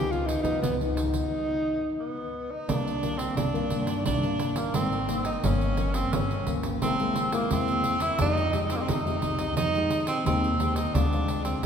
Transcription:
Already playing: C#2 C#3 F3 B3 D#4 G4
0.11 F4, pandeiro
0.26 D#4, pandeiro
0.42 C#2 F3 B3 D#4, pandeiro
0.62 C#2 G#2 B3, pandeiro
0.80 F3 B3 D#4, pandeiro
0.95 D#4, pandeiro
1.14 pandeiro
2.00 B3
2.51 D#4
2.68 C2 C3 D#3 A#3 D4, pandeiro
2.88 pandeiro
3.02 D#3 A#3 D4, pandeiro
3.18 C4, pandeiro
3.37 C2 G2 D4, pandeiro
3.54 D#3 A#3 D4, pandeiro
3.70 G2, pandeiro
3.87 pandeiro
4.05 C2 C3 D4, pandeiro
4.23 D#3 A#3 D4, pandeiro
4.39 pandeiro
4.56 A#3, pandeiro
4.74 G#1 G2 D#3 A#3 C4 D4, pandeiro
4.92 pandeiro
5.08 D#3 A#3 D4, pandeiro
5.25 D#4, pandeiro
5.43 G1 G2 F3 A#3 C#4, pandeiro
5.61 pandeiro
5.77 F3 A#3 C#4, pandeiro
5.94 C4, pandeiro
6.13 G1 G2 C#4, pandeiro
6.31 pandeiro
6.46 C#2 F3 A#3 C#4, pandeiro
6.63 pandeiro
6.82 C2 C3 G#3 A#3 C4 E4, pandeiro
6.99 G#3 A#3 E4, pandeiro
7.16 pandeiro
7.31 G#3 A#3 E4, pandeiro
7.51 E2 G#3 A#3 C4 E4, pandeiro
7.68 pandeiro
7.84 pandeiro
8.00 E4, pandeiro
8.18 F2 F3 G#3 D#4 G4, pandeiro
8.37 pandeiro
8.53 G#3 D#4 G4, pandeiro
8.70 C4, pandeiro
8.76 A#3
8.81 C4
8.88 F2 C3 D#4, pandeiro
9.06 G#3 D#4 G4, pandeiro
9.22 C2, pandeiro
9.39 pandeiro
9.56 F2 F3 D#4, pandeiro
9.75 G#3 D#4 G4, pandeiro
9.90 pandeiro
10.07 C4, pandeiro
10.25 D#2 C3 G#3 C4 D#4 G4, pandeiro
10.44 pandeiro
10.59 G#3 D#4 G4, pandeiro
10.76 D#4, pandeiro
10.94 D2 D3 G#3 C4 D4 F4, pandeiro
11.13 G#3 C4 F4, pandeiro
11.28 pandeiro
11.45 C4, pandeiro

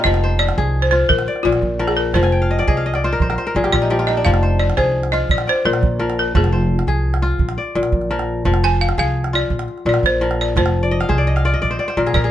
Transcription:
Already playing: A#3 C4 D#4 F4 G4 G#4 A#4 C5
0.04 F1 F3 D#5, calabash thump, calabash click
0.14 calabash click
0.24 C5
0.39 D5
0.49 calabash click
0.57 C2 G#4, calabash thump, calabash click
0.82 C5
0.91 F4 C5
1.09 A#1 A#4, calabash thump
1.19 calabash click
1.27 D5, calabash click
1.36 calabash click
1.43 A#1 A#2 F4
1.53 calabash click
1.62 A#1, calabash thump
1.79 F3 A#4, calabash click
1.88 G#4, calabash click
1.97 A#4
2.06 calabash click
2.14 F1 F3 C5, calabash thump, calabash click
2.23 G#5, calabash click
2.32 G5
2.42 F5
2.51 D#5
2.59 D5, calabash click
2.67 C2 G#4 D#5, calabash thump, calabash click
2.77 F5
2.86 D#5
2.94 D5, calabash click
3.04 F4 C5
3.13 A#4
3.20 A#1 C5, calabash thump
3.30 A#4, calabash click
3.38 C5, calabash click
3.46 A#4, calabash click
3.55 A#1 A#2 G#4
3.64 G4, calabash click
3.72 A#1 F4 D5, calabash thump
3.82 D#4
3.90 F3 G4, calabash click
3.99 F4, calabash click
4.07 D#4 D#5
4.17 D4, calabash click
4.25 F1 F3 F5, calabash thump, calabash click
4.34 calabash click
4.43 C5
4.59 D5
4.70 calabash click
4.77 C2 G#4 C5, calabash thump, calabash click
5.03 calabash click
5.12 F4 D#5
5.29 A#1 D5, calabash thump
5.38 calabash click
5.47 C5 D5, calabash click
5.55 calabash click
5.65 A#1 A#2 A#4
5.73 calabash click
5.82 A#1, calabash thump
5.99 F3 A#4, calabash click
6.10 calabash click
6.19 A#4
6.35 F1 F3 G#4, calabash thump
6.44 calabash click
6.53 C5
6.79 calabash click
6.87 C2 G#4, calabash thump
7.14 calabash click
7.22 F4
7.31 calabash click
7.39 A#1, calabash thump
7.49 calabash click
7.58 D5
7.75 A#1 A#2
7.83 calabash click
7.92 A#1, calabash thump
8.01 calabash click
8.11 F3 A#4
8.19 calabash click
8.45 F1 F3, calabash thump, calabash click
8.54 calabash click
8.64 C5 G#5
8.81 F5
8.89 calabash click
8.98 C2 G#4 F5, calabash thump, calabash click
9.24 calabash click
9.33 F4 D5
9.50 A#1, calabash thump
9.59 calabash click
9.68 calabash click
9.78 calabash click
9.85 A#1 A#2 D5
9.94 calabash click
10.03 A#1 C5, calabash thump
10.21 F3 A#4, calabash click
10.31 calabash click
10.41 D5
10.48 calabash click
10.56 F1 F3 C5, calabash thump, calabash click
10.66 calabash click
10.83 D5
10.91 D#5
11.00 F5, calabash click
11.09 C2 G#4 C5, calabash thump, calabash click
11.18 D5
11.27 D#5
11.36 F5, calabash click
11.45 F4 D5
11.54 D#5
11.62 A#1 D5, calabash thump
11.71 C5
11.79 D5, calabash click
11.88 C5, calabash click
11.97 A#1 A#2 A#4
12.06 G#4, calabash click
12.14 A#1 A#4 D5, calabash thump
12.24 G#4

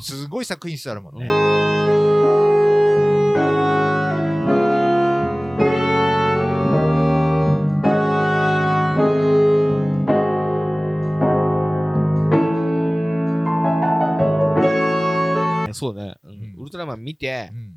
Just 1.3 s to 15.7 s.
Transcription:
Already playing: G#1 G#2 G#3 C4 D#4 G#4 C5
1.87 C4 D#4 G#4
2.22 G#3 C4 D#4 F#4
2.96 G1
3.34 G#1 G#2 G#3 C#4 E4 F#4
3.43 G#4
4.11 E4
4.46 C#2 C#3 B3 C#4 F4 G#4
4.50 G#3 B3
5.21 F1
5.58 F#1 A3 C#4 F#4 G#4 A4
5.66 A4
6.35 A#3 C#4 G4
6.71 D#2 D#3 A#3 C#4 D#4 G4
7.46 G1
7.83 G#1 G#2 G#3 C#4 D#4 F#4 G#4
8.96 G#1 C3 G#3 A3 C4 D#4 G#4
9.03 C4
9.69 G1
10.07 G#1 G#3 C4 D#4 F#4
11.21 G#2 G#3 C4 D#4 F#4
11.95 G#1
12.32 A1 A2 A3 C#4 E4 A4
13.46 A5 C6
13.64 E5 G#5
13.82 F#5 A5
14.00 D#5 F#5
14.19 G#1 C#5 E5
14.39 A4 C#5
14.56 A1 A2 A3 C#4 F#4 A4
14.60 F#4 A4 C#5
15.36 A4

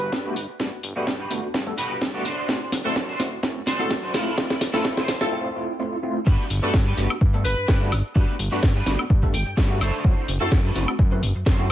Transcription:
Already playing: G1 B4
0.12 G2, kick, snare
0.25 A3 B3 D4 F#4 G4 B4
0.36 G1, open hi-hat
0.49 muted clean electric guitar stroke
0.59 G2 A3 B3 D4 F#4, kick, snare
0.83 G1, open hi-hat
0.96 G2 A3 B3 D4 F#4 G4 B4
1.07 G2, kick, snare
1.19 F#4 G4 B4
1.30 G1 A3 B3 D4 F#4, open hi-hat
1.43 muted clean electric guitar stroke
1.54 G2, kick, snare
1.67 A3 B3 D4 A4, kick
1.77 G1 F#4 G4 B4, open hi-hat
2.01 G2, kick, snare
2.14 A3 B3 D4 F#4 G4 A4
2.25 F#1 D4 F#4 C5, open hi-hat
2.48 F#2 A3 C4 E4 F#4, kick, snare
2.72 F#1, snare, open hi-hat
2.84 F#2 A3 C4 D4 E4 F#4 A4 C5
2.96 F#2, kick, snare
3.08 D4 F#4 C5
3.19 F#1 A3 C4 E4 F#4, snare, open hi-hat
3.32 muted clean electric guitar stroke
3.43 F#2 A3 C4 E4 F#4, kick, snare
3.66 F#1 D4 F#4 C5, snare, open hi-hat
3.79 A3 C4 E4 F#4 A4
3.90 F#2, kick, snare
4.02 D4 F#4 C5
4.13 F1 A3 C4 E4 F4 A4, snare, open hi-hat
4.37 F2 A3 C4 E4 F4, kick, snare
4.50 snare
4.61 F1, snare, open hi-hat
4.73 F2 A3 C4 E4 F4 A4, snare
4.84 F2 A3 C4 E4 F4, kick, snare
4.97 E4 F4 C5, snare
5.08 F1, snare, open hi-hat
5.21 A3 C4 E4 F4 A4, muted clean electric guitar stroke, snare
5.32 A3 C4 E4 F4
5.56 A3 C4 E4 F4
5.79 A3 C4 E4 F4
6.03 A3 C4 E4 F4
6.26 G2 A3 B3 D4 F#4 G4 B4, kick, crash, shaker
6.40 shaker
6.50 G1, open hi-hat, shaker
6.62 G2 A3 B3 D4 F#4 G4 A4 B4, shaker
6.74 G2, kick, snare, shaker
6.86 D4 F#4 G4 B4, shaker
6.97 G1 A3 B3 D4 F#4, open hi-hat, shaker
7.10 high woodblock, shaker
7.21 G2, kick, shaker
7.33 A3 B3 D4 A4, muted clean electric guitar stroke, shaker
7.44 G1 B4, muted clean electric guitar stroke, open hi-hat, shaker
7.57 G2, muted clean electric guitar stroke, shaker
7.68 G2 D4 F#4 G4 B4, kick, snare, shaker
7.81 A3 B3 D4 F#4, shaker
7.92 G1, open hi-hat, high woodblock, shaker
8.05 shaker
8.15 G2 A3 B3 D4 F#4 G4 B4, kick, shaker
8.29 shaker
8.39 G1, open hi-hat, shaker
8.51 G2 A3 B3 D4 F#4 G4 B4, shaker
8.63 G2, kick, snare, shaker
8.75 D4 F#4 G4 B4, shaker
8.86 G1 A3 B3 D4 F#4, snare, open hi-hat, shaker
8.99 high woodblock, shaker
9.10 G2, kick, shaker
9.22 A3 B3 D4 A4, muted clean electric guitar stroke, kick, shaker
9.33 G1 G5, muted clean electric guitar stroke, open hi-hat, shaker
9.46 G2, muted clean electric guitar stroke, shaker
9.57 G2 D4 F#4 G4 B4 F#5, kick, snare, shaker
9.70 A3 B3 D4 F#4, shaker
9.80 F#1 D4 F#4 A4 C5 E5, open hi-hat, high woodblock, shaker
9.94 shaker
10.04 F#2 A3 C4 E4 F#4, kick, shaker
10.18 shaker
10.28 F#1, open hi-hat, shaker
10.40 F#2 A3 C4 D4 E4 F#4 A4 C5, shaker
10.52 F#2, kick, snare, shaker
10.64 D4 F#4 A4 B4, shaker
10.75 F#1 A3 C4 E4 F#4, open hi-hat, shaker
10.88 high woodblock, shaker
10.99 F#2, kick, shaker
11.11 A3 C4 E4 B4, muted clean electric guitar stroke, shaker
11.22 F#1, muted clean electric guitar stroke, open hi-hat, shaker
11.35 F#2, muted clean electric guitar stroke, shaker
11.46 F#2 D4 F#4 A4 C5, kick, snare, shaker
11.59 A3 C4 E4 F#4, shaker

